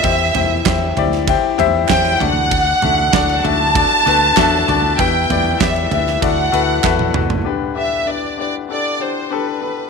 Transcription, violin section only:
X:1
M:4/4
L:1/8
Q:1/4=97
K:G
V:1 name="Violin section"
e3 z3 g f- | f3 a4- a | g2 e2 f3 z | z e d d d c B2 |]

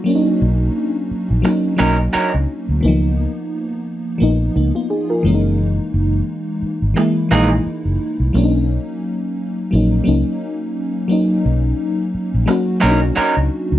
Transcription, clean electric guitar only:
X:1
M:4/4
L:1/16
Q:"Swing 16ths" 1/4=87
K:B
V:1 name="Clean electric guitar"
z8 z2 [F,CDA] z [F,CDA] z3 | z16 | z8 z2 [E,A,DG] z4 z | z16 |
z8 z2 [F,CDA] z [F,CDA] z3 |]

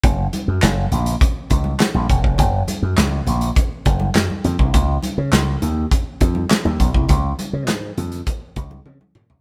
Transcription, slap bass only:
X:1
M:4/4
L:1/16
Q:1/4=102
K:Gblyd
V:1 name="Slap bass" clef=bass
G,,,2 z G,, G,,,2 B,,,2 z2 D,,2 z B,,, _F,,, =F,,, | G,,,2 z G,, D,,2 B,,,2 z2 G,,,2 G,, z F,, C,, | D,,2 z D, D,,2 E,,2 z2 F,,2 z E,, _C,, =C,, | D,,2 z D, A,,2 F,,2 z2 D,,2 D, z B,, C,, |]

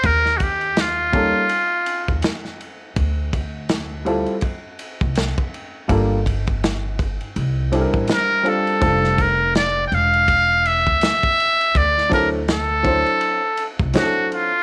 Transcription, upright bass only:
X:1
M:4/4
L:1/16
Q:"Swing 16ths" 1/4=82
K:Dm
V:1 name="Upright bass" clef=bass
_E,,6- E,, z4 E,, z4 | D,,6- D,, z4 C,,2 z3 | G,,,6- G,,, z C,,3 A,,, z4 | F,,,6 E,,,4- E,,, D,,2 z3 |
D,,6- D,, z4 C,, z4 |]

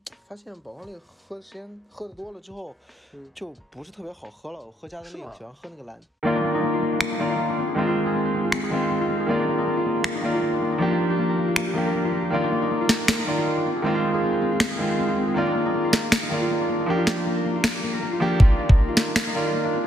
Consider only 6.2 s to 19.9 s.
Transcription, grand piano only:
X:1
M:4/4
L:1/8
Q:"Swing 16ths" 1/4=158
K:Bbmix
V:1 name="Grand piano"
[E,B,Fd]4- [E,B,Fd] [E,B,Fd]2 z | [E,A,CF]4- [E,A,CF] [E,A,CF]3 | [E,B,Fd]4- [E,B,Fd] [E,B,Fd]3 | [F,B,DG]4- [F,B,DG] [F,B,DG]3 |
[E,B,Fd]4- [E,B,Fd] [E,B,Fd]2 z | [E,A,CF]4- [E,A,CF] [E,A,CF]3 | [E,B,Fd]4- [E,B,Fd] [E,B,Fd]3 | [F,B,DG]4- [F,B,DG] z2 [F,B,DG] |
[E,B,Fd]4- [E,B,Fd] [E,B,Fd]2 z |]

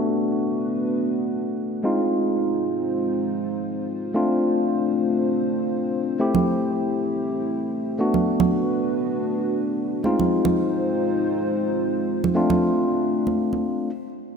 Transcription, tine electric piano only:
X:1
M:4/4
L:1/8
Q:"Swing 16ths" 1/4=117
K:Flyd
V:1 name="Tine electric piano"
[A,B,D^F]6- [A,B,DF] [_A,C_E=F]- | [_A,C_EF]8 | [A,CDF]8 | [A,CEG]6- [A,CEG] [A,B,D^F]- |
[A,B,D^F]6- [A,B,DF] [_A,C_E=F]- | [_A,C_EF]8 | [A,CDF]6 z2 |]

